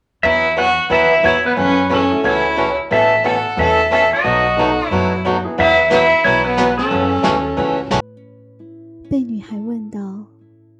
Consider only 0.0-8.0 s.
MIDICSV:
0, 0, Header, 1, 7, 480
1, 0, Start_track
1, 0, Tempo, 333704
1, 331, Time_signature, 4, 2, 24, 8
1, 11514, End_track
2, 0, Start_track
2, 0, Title_t, "Electric slide guitar"
2, 0, Program_c, 0, 29
2, 336, Note_on_c, 0, 76, 107
2, 828, Note_off_c, 0, 76, 0
2, 842, Note_on_c, 0, 78, 83
2, 1275, Note_off_c, 0, 78, 0
2, 1330, Note_on_c, 0, 76, 94
2, 1804, Note_on_c, 0, 73, 93
2, 1805, Note_off_c, 0, 76, 0
2, 2068, Note_off_c, 0, 73, 0
2, 2104, Note_on_c, 0, 71, 95
2, 2257, Note_off_c, 0, 71, 0
2, 2283, Note_on_c, 0, 71, 88
2, 2763, Note_off_c, 0, 71, 0
2, 2780, Note_on_c, 0, 69, 76
2, 3240, Note_on_c, 0, 73, 89
2, 3251, Note_off_c, 0, 69, 0
2, 3953, Note_off_c, 0, 73, 0
2, 4206, Note_on_c, 0, 76, 101
2, 4682, Note_off_c, 0, 76, 0
2, 4687, Note_on_c, 0, 78, 96
2, 5161, Note_off_c, 0, 78, 0
2, 5167, Note_on_c, 0, 76, 87
2, 5637, Note_off_c, 0, 76, 0
2, 5654, Note_on_c, 0, 76, 83
2, 5939, Note_off_c, 0, 76, 0
2, 5944, Note_on_c, 0, 75, 86
2, 7009, Note_off_c, 0, 75, 0
2, 7009, Note_on_c, 0, 73, 86
2, 7493, Note_off_c, 0, 73, 0
2, 8054, Note_on_c, 0, 76, 101
2, 8516, Note_off_c, 0, 76, 0
2, 8533, Note_on_c, 0, 76, 95
2, 8961, Note_off_c, 0, 76, 0
2, 8982, Note_on_c, 0, 73, 94
2, 9257, Note_off_c, 0, 73, 0
2, 9271, Note_on_c, 0, 71, 84
2, 9748, Note_on_c, 0, 69, 79
2, 9766, Note_off_c, 0, 71, 0
2, 11130, Note_off_c, 0, 69, 0
2, 11514, End_track
3, 0, Start_track
3, 0, Title_t, "Fiddle"
3, 0, Program_c, 1, 110
3, 352, Note_on_c, 1, 64, 73
3, 789, Note_off_c, 1, 64, 0
3, 824, Note_on_c, 1, 66, 73
3, 1265, Note_off_c, 1, 66, 0
3, 1304, Note_on_c, 1, 64, 73
3, 1746, Note_off_c, 1, 64, 0
3, 1790, Note_on_c, 1, 64, 75
3, 2061, Note_off_c, 1, 64, 0
3, 2094, Note_on_c, 1, 59, 73
3, 2253, Note_off_c, 1, 59, 0
3, 2267, Note_on_c, 1, 61, 82
3, 2708, Note_off_c, 1, 61, 0
3, 2762, Note_on_c, 1, 61, 68
3, 3196, Note_off_c, 1, 61, 0
3, 3262, Note_on_c, 1, 64, 67
3, 3965, Note_off_c, 1, 64, 0
3, 4212, Note_on_c, 1, 69, 72
3, 4642, Note_off_c, 1, 69, 0
3, 4683, Note_on_c, 1, 69, 69
3, 5117, Note_off_c, 1, 69, 0
3, 5180, Note_on_c, 1, 69, 81
3, 5606, Note_off_c, 1, 69, 0
3, 5648, Note_on_c, 1, 69, 79
3, 5912, Note_off_c, 1, 69, 0
3, 5939, Note_on_c, 1, 66, 74
3, 7003, Note_off_c, 1, 66, 0
3, 7003, Note_on_c, 1, 64, 74
3, 7490, Note_off_c, 1, 64, 0
3, 8053, Note_on_c, 1, 64, 80
3, 8482, Note_off_c, 1, 64, 0
3, 8530, Note_on_c, 1, 64, 76
3, 8960, Note_off_c, 1, 64, 0
3, 8988, Note_on_c, 1, 64, 78
3, 9259, Note_off_c, 1, 64, 0
3, 9287, Note_on_c, 1, 59, 71
3, 9726, Note_off_c, 1, 59, 0
3, 9758, Note_on_c, 1, 61, 64
3, 11135, Note_off_c, 1, 61, 0
3, 11514, End_track
4, 0, Start_track
4, 0, Title_t, "Upright piano"
4, 0, Program_c, 2, 0
4, 3020, Note_on_c, 2, 57, 61
4, 3025, Note_on_c, 2, 61, 56
4, 3033, Note_on_c, 2, 64, 60
4, 3039, Note_on_c, 2, 66, 65
4, 3652, Note_off_c, 2, 57, 0
4, 3654, Note_off_c, 2, 61, 0
4, 3658, Note_off_c, 2, 64, 0
4, 3661, Note_off_c, 2, 66, 0
4, 5119, Note_on_c, 2, 59, 51
4, 5125, Note_on_c, 2, 61, 49
4, 5133, Note_on_c, 2, 64, 46
4, 5139, Note_on_c, 2, 69, 64
4, 5397, Note_off_c, 2, 59, 0
4, 5400, Note_off_c, 2, 61, 0
4, 5404, Note_off_c, 2, 64, 0
4, 5407, Note_off_c, 2, 69, 0
4, 6557, Note_on_c, 2, 59, 60
4, 6562, Note_on_c, 2, 63, 54
4, 6564, Note_on_c, 2, 66, 52
4, 6566, Note_on_c, 2, 69, 69
4, 6836, Note_off_c, 2, 59, 0
4, 6838, Note_off_c, 2, 63, 0
4, 6839, Note_off_c, 2, 66, 0
4, 6840, Note_off_c, 2, 69, 0
4, 7818, Note_on_c, 2, 59, 57
4, 7826, Note_on_c, 2, 64, 45
4, 7835, Note_on_c, 2, 66, 51
4, 7836, Note_on_c, 2, 68, 66
4, 8450, Note_off_c, 2, 59, 0
4, 8454, Note_off_c, 2, 64, 0
4, 8459, Note_off_c, 2, 66, 0
4, 8459, Note_off_c, 2, 68, 0
4, 11514, End_track
5, 0, Start_track
5, 0, Title_t, "Steel-string acoustic guitar"
5, 0, Program_c, 3, 25
5, 336, Note_on_c, 3, 52, 54
5, 342, Note_on_c, 3, 54, 50
5, 349, Note_on_c, 3, 59, 49
5, 356, Note_on_c, 3, 66, 47
5, 357, Note_on_c, 3, 71, 56
5, 637, Note_off_c, 3, 52, 0
5, 640, Note_off_c, 3, 54, 0
5, 644, Note_off_c, 3, 59, 0
5, 647, Note_off_c, 3, 66, 0
5, 648, Note_off_c, 3, 71, 0
5, 814, Note_on_c, 3, 52, 60
5, 820, Note_on_c, 3, 54, 71
5, 828, Note_on_c, 3, 59, 60
5, 832, Note_on_c, 3, 71, 71
5, 834, Note_on_c, 3, 66, 71
5, 975, Note_off_c, 3, 52, 0
5, 978, Note_off_c, 3, 54, 0
5, 982, Note_off_c, 3, 59, 0
5, 984, Note_off_c, 3, 71, 0
5, 985, Note_off_c, 3, 66, 0
5, 1293, Note_on_c, 3, 52, 58
5, 1295, Note_on_c, 3, 54, 58
5, 1299, Note_on_c, 3, 59, 65
5, 1306, Note_on_c, 3, 66, 59
5, 1308, Note_on_c, 3, 71, 64
5, 1596, Note_off_c, 3, 52, 0
5, 1597, Note_off_c, 3, 54, 0
5, 1599, Note_off_c, 3, 59, 0
5, 1603, Note_off_c, 3, 66, 0
5, 1604, Note_off_c, 3, 71, 0
5, 1777, Note_on_c, 3, 52, 75
5, 1784, Note_on_c, 3, 54, 62
5, 1786, Note_on_c, 3, 59, 75
5, 1786, Note_on_c, 3, 66, 69
5, 1799, Note_on_c, 3, 71, 72
5, 1937, Note_off_c, 3, 52, 0
5, 1941, Note_off_c, 3, 54, 0
5, 1941, Note_off_c, 3, 59, 0
5, 1941, Note_off_c, 3, 66, 0
5, 1948, Note_off_c, 3, 71, 0
5, 2249, Note_on_c, 3, 49, 52
5, 2250, Note_on_c, 3, 52, 55
5, 2255, Note_on_c, 3, 57, 50
5, 2265, Note_on_c, 3, 61, 55
5, 2267, Note_on_c, 3, 66, 55
5, 2554, Note_off_c, 3, 49, 0
5, 2555, Note_off_c, 3, 52, 0
5, 2557, Note_off_c, 3, 57, 0
5, 2563, Note_off_c, 3, 61, 0
5, 2564, Note_off_c, 3, 66, 0
5, 2726, Note_on_c, 3, 49, 62
5, 2736, Note_on_c, 3, 52, 63
5, 2737, Note_on_c, 3, 57, 64
5, 2742, Note_on_c, 3, 61, 75
5, 2749, Note_on_c, 3, 66, 75
5, 2892, Note_off_c, 3, 49, 0
5, 2897, Note_off_c, 3, 52, 0
5, 2897, Note_off_c, 3, 57, 0
5, 2900, Note_off_c, 3, 61, 0
5, 2903, Note_off_c, 3, 66, 0
5, 3215, Note_on_c, 3, 49, 58
5, 3223, Note_on_c, 3, 57, 62
5, 3226, Note_on_c, 3, 61, 57
5, 3227, Note_on_c, 3, 52, 58
5, 3233, Note_on_c, 3, 66, 65
5, 3518, Note_off_c, 3, 49, 0
5, 3522, Note_off_c, 3, 57, 0
5, 3524, Note_off_c, 3, 52, 0
5, 3524, Note_off_c, 3, 61, 0
5, 3527, Note_off_c, 3, 66, 0
5, 3687, Note_on_c, 3, 49, 68
5, 3697, Note_on_c, 3, 52, 65
5, 3704, Note_on_c, 3, 57, 69
5, 3712, Note_on_c, 3, 61, 76
5, 3714, Note_on_c, 3, 66, 81
5, 3853, Note_off_c, 3, 49, 0
5, 3858, Note_off_c, 3, 52, 0
5, 3861, Note_off_c, 3, 57, 0
5, 3865, Note_off_c, 3, 61, 0
5, 3866, Note_off_c, 3, 66, 0
5, 4180, Note_on_c, 3, 47, 53
5, 4186, Note_on_c, 3, 52, 56
5, 4194, Note_on_c, 3, 57, 55
5, 4197, Note_on_c, 3, 69, 60
5, 4202, Note_on_c, 3, 61, 53
5, 4481, Note_off_c, 3, 47, 0
5, 4484, Note_off_c, 3, 52, 0
5, 4488, Note_off_c, 3, 57, 0
5, 4489, Note_off_c, 3, 69, 0
5, 4492, Note_off_c, 3, 61, 0
5, 4662, Note_on_c, 3, 47, 75
5, 4665, Note_on_c, 3, 52, 69
5, 4670, Note_on_c, 3, 57, 65
5, 4676, Note_on_c, 3, 61, 77
5, 4680, Note_on_c, 3, 69, 71
5, 4821, Note_off_c, 3, 47, 0
5, 4822, Note_off_c, 3, 52, 0
5, 4825, Note_off_c, 3, 57, 0
5, 4827, Note_off_c, 3, 61, 0
5, 4829, Note_off_c, 3, 69, 0
5, 5150, Note_on_c, 3, 47, 54
5, 5151, Note_on_c, 3, 52, 54
5, 5161, Note_on_c, 3, 57, 61
5, 5162, Note_on_c, 3, 61, 69
5, 5163, Note_on_c, 3, 69, 62
5, 5446, Note_off_c, 3, 47, 0
5, 5446, Note_off_c, 3, 52, 0
5, 5451, Note_off_c, 3, 57, 0
5, 5452, Note_off_c, 3, 61, 0
5, 5452, Note_off_c, 3, 69, 0
5, 5619, Note_on_c, 3, 47, 63
5, 5627, Note_on_c, 3, 52, 62
5, 5633, Note_on_c, 3, 57, 66
5, 5634, Note_on_c, 3, 61, 82
5, 5639, Note_on_c, 3, 69, 79
5, 5779, Note_off_c, 3, 47, 0
5, 5783, Note_off_c, 3, 52, 0
5, 5786, Note_off_c, 3, 57, 0
5, 5787, Note_off_c, 3, 61, 0
5, 5789, Note_off_c, 3, 69, 0
5, 6099, Note_on_c, 3, 47, 50
5, 6099, Note_on_c, 3, 54, 48
5, 6108, Note_on_c, 3, 57, 53
5, 6108, Note_on_c, 3, 63, 48
5, 6120, Note_on_c, 3, 66, 52
5, 6401, Note_off_c, 3, 47, 0
5, 6401, Note_off_c, 3, 54, 0
5, 6405, Note_off_c, 3, 57, 0
5, 6405, Note_off_c, 3, 63, 0
5, 6411, Note_off_c, 3, 66, 0
5, 6593, Note_on_c, 3, 47, 61
5, 6596, Note_on_c, 3, 54, 63
5, 6605, Note_on_c, 3, 57, 67
5, 6605, Note_on_c, 3, 63, 81
5, 6611, Note_on_c, 3, 66, 81
5, 6746, Note_off_c, 3, 47, 0
5, 6748, Note_off_c, 3, 54, 0
5, 6752, Note_off_c, 3, 57, 0
5, 6752, Note_off_c, 3, 63, 0
5, 6755, Note_off_c, 3, 66, 0
5, 7071, Note_on_c, 3, 47, 58
5, 7079, Note_on_c, 3, 54, 62
5, 7080, Note_on_c, 3, 57, 61
5, 7083, Note_on_c, 3, 63, 60
5, 7086, Note_on_c, 3, 66, 69
5, 7366, Note_off_c, 3, 47, 0
5, 7371, Note_off_c, 3, 54, 0
5, 7371, Note_off_c, 3, 57, 0
5, 7372, Note_off_c, 3, 63, 0
5, 7374, Note_off_c, 3, 66, 0
5, 7548, Note_on_c, 3, 47, 67
5, 7555, Note_on_c, 3, 54, 69
5, 7561, Note_on_c, 3, 57, 66
5, 7563, Note_on_c, 3, 63, 65
5, 7571, Note_on_c, 3, 66, 80
5, 7703, Note_off_c, 3, 47, 0
5, 7707, Note_off_c, 3, 54, 0
5, 7710, Note_off_c, 3, 57, 0
5, 7711, Note_off_c, 3, 63, 0
5, 7715, Note_off_c, 3, 66, 0
5, 8025, Note_on_c, 3, 52, 50
5, 8026, Note_on_c, 3, 54, 55
5, 8036, Note_on_c, 3, 59, 50
5, 8036, Note_on_c, 3, 66, 60
5, 8043, Note_on_c, 3, 71, 57
5, 8323, Note_off_c, 3, 52, 0
5, 8323, Note_off_c, 3, 54, 0
5, 8328, Note_off_c, 3, 59, 0
5, 8328, Note_off_c, 3, 66, 0
5, 8332, Note_off_c, 3, 71, 0
5, 8485, Note_on_c, 3, 52, 75
5, 8494, Note_on_c, 3, 59, 75
5, 8495, Note_on_c, 3, 54, 71
5, 8506, Note_on_c, 3, 66, 70
5, 8509, Note_on_c, 3, 71, 78
5, 8651, Note_off_c, 3, 52, 0
5, 8656, Note_off_c, 3, 54, 0
5, 8656, Note_off_c, 3, 59, 0
5, 8662, Note_off_c, 3, 66, 0
5, 8663, Note_off_c, 3, 71, 0
5, 8988, Note_on_c, 3, 52, 55
5, 8989, Note_on_c, 3, 54, 63
5, 8992, Note_on_c, 3, 59, 61
5, 9004, Note_on_c, 3, 66, 64
5, 9004, Note_on_c, 3, 71, 67
5, 9284, Note_off_c, 3, 52, 0
5, 9284, Note_off_c, 3, 54, 0
5, 9286, Note_off_c, 3, 59, 0
5, 9292, Note_off_c, 3, 66, 0
5, 9292, Note_off_c, 3, 71, 0
5, 9453, Note_on_c, 3, 52, 73
5, 9459, Note_on_c, 3, 54, 70
5, 9461, Note_on_c, 3, 59, 75
5, 9463, Note_on_c, 3, 66, 68
5, 9470, Note_on_c, 3, 71, 83
5, 9615, Note_off_c, 3, 52, 0
5, 9618, Note_off_c, 3, 54, 0
5, 9618, Note_off_c, 3, 59, 0
5, 9620, Note_off_c, 3, 66, 0
5, 9623, Note_off_c, 3, 71, 0
5, 9930, Note_on_c, 3, 49, 51
5, 9936, Note_on_c, 3, 52, 57
5, 9937, Note_on_c, 3, 57, 51
5, 9939, Note_on_c, 3, 61, 56
5, 9946, Note_on_c, 3, 66, 58
5, 10234, Note_off_c, 3, 49, 0
5, 10237, Note_off_c, 3, 52, 0
5, 10238, Note_off_c, 3, 57, 0
5, 10238, Note_off_c, 3, 61, 0
5, 10242, Note_off_c, 3, 66, 0
5, 10395, Note_on_c, 3, 49, 60
5, 10405, Note_on_c, 3, 52, 74
5, 10406, Note_on_c, 3, 57, 77
5, 10412, Note_on_c, 3, 61, 73
5, 10419, Note_on_c, 3, 66, 81
5, 10565, Note_off_c, 3, 49, 0
5, 10570, Note_off_c, 3, 52, 0
5, 10570, Note_off_c, 3, 57, 0
5, 10573, Note_off_c, 3, 61, 0
5, 10577, Note_off_c, 3, 66, 0
5, 10886, Note_on_c, 3, 52, 54
5, 10887, Note_on_c, 3, 49, 53
5, 10895, Note_on_c, 3, 57, 66
5, 10903, Note_on_c, 3, 61, 63
5, 10905, Note_on_c, 3, 66, 65
5, 11190, Note_off_c, 3, 52, 0
5, 11191, Note_off_c, 3, 49, 0
5, 11195, Note_off_c, 3, 57, 0
5, 11199, Note_off_c, 3, 61, 0
5, 11200, Note_off_c, 3, 66, 0
5, 11373, Note_on_c, 3, 52, 67
5, 11375, Note_on_c, 3, 49, 64
5, 11379, Note_on_c, 3, 57, 74
5, 11382, Note_on_c, 3, 61, 72
5, 11392, Note_on_c, 3, 66, 91
5, 11514, Note_off_c, 3, 49, 0
5, 11514, Note_off_c, 3, 52, 0
5, 11514, Note_off_c, 3, 57, 0
5, 11514, Note_off_c, 3, 61, 0
5, 11514, Note_off_c, 3, 66, 0
5, 11514, End_track
6, 0, Start_track
6, 0, Title_t, "Upright bass"
6, 0, Program_c, 4, 32
6, 334, Note_on_c, 4, 40, 87
6, 1102, Note_off_c, 4, 40, 0
6, 1290, Note_on_c, 4, 39, 80
6, 1700, Note_off_c, 4, 39, 0
6, 1771, Note_on_c, 4, 40, 75
6, 2180, Note_off_c, 4, 40, 0
6, 2259, Note_on_c, 4, 42, 86
6, 3026, Note_off_c, 4, 42, 0
6, 3223, Note_on_c, 4, 37, 81
6, 3988, Note_off_c, 4, 37, 0
6, 4183, Note_on_c, 4, 33, 91
6, 4948, Note_off_c, 4, 33, 0
6, 5137, Note_on_c, 4, 40, 78
6, 5905, Note_off_c, 4, 40, 0
6, 6103, Note_on_c, 4, 35, 87
6, 6869, Note_off_c, 4, 35, 0
6, 7059, Note_on_c, 4, 42, 67
6, 7825, Note_off_c, 4, 42, 0
6, 8029, Note_on_c, 4, 40, 85
6, 8790, Note_off_c, 4, 40, 0
6, 8986, Note_on_c, 4, 35, 74
6, 9748, Note_off_c, 4, 35, 0
6, 9937, Note_on_c, 4, 42, 79
6, 10319, Note_off_c, 4, 42, 0
6, 10411, Note_on_c, 4, 39, 93
6, 10818, Note_off_c, 4, 39, 0
6, 10894, Note_on_c, 4, 37, 79
6, 11300, Note_off_c, 4, 37, 0
6, 11370, Note_on_c, 4, 35, 81
6, 11514, Note_off_c, 4, 35, 0
6, 11514, End_track
7, 0, Start_track
7, 0, Title_t, "Drums"
7, 8026, Note_on_c, 9, 25, 43
7, 8496, Note_on_c, 9, 38, 53
7, 8496, Note_on_c, 9, 44, 55
7, 8640, Note_off_c, 9, 38, 0
7, 8640, Note_off_c, 9, 44, 0
7, 8975, Note_off_c, 9, 25, 0
7, 8975, Note_on_c, 9, 25, 50
7, 9458, Note_on_c, 9, 38, 58
7, 9458, Note_on_c, 9, 44, 53
7, 9602, Note_off_c, 9, 38, 0
7, 9602, Note_off_c, 9, 44, 0
7, 9761, Note_on_c, 9, 38, 33
7, 9905, Note_off_c, 9, 38, 0
7, 9937, Note_off_c, 9, 25, 0
7, 9937, Note_on_c, 9, 25, 46
7, 10408, Note_on_c, 9, 38, 60
7, 10408, Note_on_c, 9, 44, 46
7, 10552, Note_off_c, 9, 38, 0
7, 10552, Note_off_c, 9, 44, 0
7, 10890, Note_off_c, 9, 25, 0
7, 10890, Note_on_c, 9, 25, 41
7, 11374, Note_on_c, 9, 38, 61
7, 11374, Note_on_c, 9, 44, 52
7, 11514, Note_off_c, 9, 25, 0
7, 11514, Note_off_c, 9, 38, 0
7, 11514, Note_off_c, 9, 44, 0
7, 11514, End_track
0, 0, End_of_file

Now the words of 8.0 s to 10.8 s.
被女孩问到